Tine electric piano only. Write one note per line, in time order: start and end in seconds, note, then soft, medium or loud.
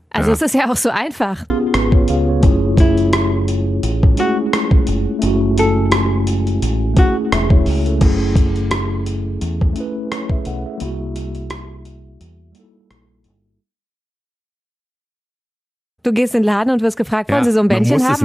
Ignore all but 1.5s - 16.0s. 1.50 2.45 B3 medium
1.50 2.43 C#4 medium
1.50 1.95 F4 medium
1.50 2.45 G4 medium
1.50 2.10 G#4 medium
1.74 1.92 B4 medium
1.94 2.08 F4 medium
1.94 2.08 C#5 medium
2.10 2.28 G#4 medium
2.10 2.28 F5 medium
2.29 2.62 F4 medium
2.29 2.62 C#5 medium
2.41 2.69 A3 medium
2.41 2.70 C#4 medium
2.46 2.71 E4 medium
2.46 2.73 G#4 loud
2.75 3.80 A3 medium
2.75 3.82 C#4 medium
2.80 3.83 E4 medium
2.80 3.84 G#4 medium
4.15 4.24 G#3 medium
4.15 4.96 C#4 medium
4.20 4.98 A3 medium
4.20 4.97 E4 medium
4.20 4.99 G#4 medium
5.19 5.48 A3 medium
5.19 5.49 C#4 medium
5.24 5.50 E4 medium
5.24 5.51 F#4 medium
5.54 6.59 A3 medium
5.54 6.61 C#4 medium
5.59 6.62 E4 medium
5.59 6.63 G#5 medium
6.94 7.74 A3 medium
6.94 7.31 C#4 medium
6.99 7.33 E4 medium
6.99 7.32 G#4 medium
7.33 7.51 G#4 medium
7.33 7.51 E5 medium
7.52 7.85 E4 medium
7.52 7.85 C#5 medium
7.87 8.00 C#4 medium
7.87 8.20 A4 medium
7.98 9.04 A3 medium
7.98 9.05 C#4 medium
8.03 9.06 E4 medium
8.03 9.07 G#4 medium
9.73 10.53 A3 medium
9.73 10.54 C#4 medium
9.78 10.11 E4 medium
9.78 10.13 B4 medium
10.12 10.30 E4 soft
10.12 10.30 C#5 medium
10.31 10.46 G#4 medium
10.31 10.45 E5 medium
10.47 10.65 A4 medium
10.47 10.65 F#5 medium
10.66 10.99 G#4 soft
10.66 10.99 E5 medium
10.77 11.83 G3 medium
10.77 11.84 A#3 medium
10.82 11.85 E4 medium
10.82 11.86 F#4 medium
12.52 13.32 G3 medium
12.52 13.33 A#3 medium
12.57 12.63 D#4 medium
12.57 13.36 A4 medium
12.64 13.38 E4 medium